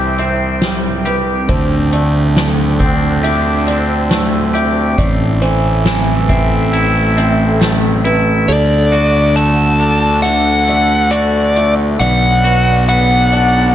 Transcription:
Already playing: C2 C3 E3 C4 G4 E5 G5
0.18 C4 E5, closed hi-hat
0.62 G3, snare, closed hi-hat
1.05 G4 B4, closed hi-hat
1.49 D2 D3 C4 D4 C5, kick, closed hi-hat
1.93 A3 D5, closed hi-hat
2.36 D3, snare, closed hi-hat
2.80 C4, kick, closed hi-hat
3.23 G4 E5, closed hi-hat
3.67 C4 D5, closed hi-hat
4.10 A3, snare, closed hi-hat
4.54 G4 E5, closed hi-hat
4.98 A1 A2 A3 A4 D5 E5, kick, closed hi-hat
5.41 E3 C5, closed hi-hat
5.85 E3, snare, closed hi-hat
6.29 C4 E5, kick, closed hi-hat
6.73 E4, closed hi-hat
7.17 C4 E5, closed hi-hat
7.61 A3, snare, closed hi-hat
8.05 E4 B4, closed hi-hat
8.48 D2 D3 D4 A4 D5 F#5, closed hi-hat
8.92 F#4 D5, closed hi-hat
9.36 A3 A5, closed hi-hat
9.80 D4, closed hi-hat
10.22 D3 E5 F#5, closed hi-hat
10.68 A3 D5, closed hi-hat
11.11 F#4 D5, closed hi-hat
11.56 A3 E5, closed hi-hat
11.99 B1 B2 B3 D5 F#5, closed hi-hat
12.44 F#4 B4, closed hi-hat
12.89 B3 F#5, closed hi-hat
13.32 D4 D5, closed hi-hat

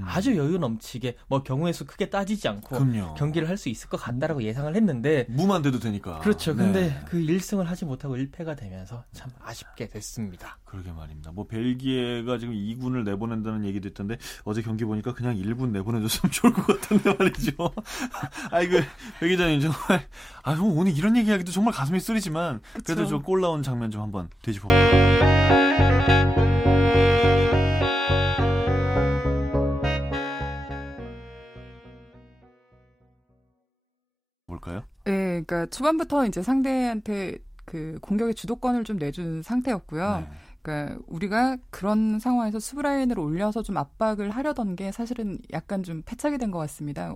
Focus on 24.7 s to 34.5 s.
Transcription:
Already playing: F#1 A#3 C#4 F#4 A#4 C#5 F5
24.92 F#1 C#4 F#4 A#4 F5
25.21 F#1 C#4 D#4 F#4 A#4 G#5
25.49 C#4 F#4 A#4 F5
25.72 D#4
25.78 F#1 C#4 F#4 A#4 G#5
25.90 B3
25.99 C#4
26.07 F#1 C#4 F#4 A#4 F5
26.36 F#1 A#3 C#4 F#4 A#4 F5
26.65 F#1 C#4 F#4 A#4 F5
26.94 F#1 C#4 F#4 A#4 F5
27.23 F#1 C#4 F#4 A#4 F5
27.52 F#1 C#4 D#4 F#4 A#4 F5
27.81 C#4 F#4 A#4 C#5
28.09 F#1 C#4 F#4 A#4 C#5
28.38 F#1 A#3 C#4 F#4 A#4 F5
28.67 F#1 B3 C#4 F#4 A#4 F#5
28.96 C#2 C#3 C#4 G#4 B4 F5
29.25 C#2 C#4 G#4 B4 D#5
29.53 C#2 C#4 G#4 B4 C#5
29.82 C#2 C#4 D#4 G#4 B4 F5
30.11 C#4 G#4 B4 C#5
30.40 C#2 C#4 G#4 B4 G#5
30.69 C#2 C#4 G#4 B4 F5
30.97 B1 B2 A#3 F#4 A#4 C#5
31.05 D#5
31.55 B1 B3 F#4 A#4 D#5
31.84 B1 B3 F#4 A#4 D#5
32.13 B1 B3 D#4 F#4 A#4 D#5
32.42 B3 F#4 A#4 F#5
32.71 B1 B3 F#4 A#4 D#5
33.00 B1 B3 F#4 A#4 D#5
33.29 B1 B3 F#4 A#4 C#5

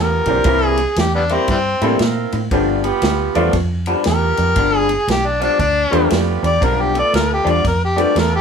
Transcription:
Already playing: E2 G3 B3 F4 G4 A#4
0.26 B1 E3 A#3 C4 D4 G4, muted clean electric guitar stroke, kick, ride
0.44 C2 C3 E3 G3 A#3 C4 D4 E4 G4, kick, ride
0.66 G#4
0.78 muted clean electric guitar stroke, ride
0.96 E2 G4, muted clean electric guitar stroke, snare, ride
1.15 G3 B3 D4
1.29 C3 G3 A#3 C4 E4, ride
1.48 G2 E3 G3 C4, muted clean electric guitar stroke, kick, snare, ride
1.81 A2 C3 E3 G3 A#3 C4 D4 E4 A4 A#4, ride
1.99 A#2 A#3 C4 E4 A#4, muted clean electric guitar stroke, snare, ride
2.32 A2, muted clean electric guitar stroke, ride
2.51 G1 G2 F3 A3 B3 D4 G4, kick, ride
2.83 G3 B3 F4 G4, muted clean electric guitar stroke, ride
3.02 D2, muted clean electric guitar stroke, snare, ride
3.35 E2 G2 F3 A3 B3 D4 F4, ride
3.53 F2, muted clean electric guitar stroke, kick, snare, ride
3.86 G2 F3 B3 D4, ride
4.04 E2 G3 B3 F4 G4 A#4, muted clean electric guitar stroke, snare, ride
4.37 F2, muted clean electric guitar stroke, ride
4.56 G1 G2 F3 B3 D4, kick, ride
4.78 G#4
4.89 muted clean electric guitar stroke, ride
5.08 B1 G4, muted clean electric guitar stroke, snare, ride
5.27 D4
5.40 G2 F3 B3 D4, ride
5.59 D2 D4, muted clean electric guitar stroke, kick, ride
5.90 E2 G2 F3 G3 A3 B3 D4 F4 G4, ride
6.09 F2 G3 B3 F4 G4, muted clean electric guitar stroke, snare, ride
6.43 E2 D5, muted clean electric guitar stroke, ride
6.61 B1 G2 F3 B3 D4 A#4, kick, ride
6.82 G4
6.94 A3 B3 F4 A4, muted clean electric guitar stroke, ride
6.99 D5
7.13 D2 A#4, muted clean electric guitar stroke, snare, ride
7.34 G4
7.45 E2 G2 F3 B3 D4, ride
7.50 D5
7.63 F2, muted clean electric guitar stroke, kick, snare, ride
7.68 A#4
7.85 G4
7.96 G2 F3 A3 B3 D4 G4, ride
8.01 D5
8.15 E2 A3 B3 F4 A4, muted clean electric guitar stroke, snare, ride
8.19 A#4
8.36 G4

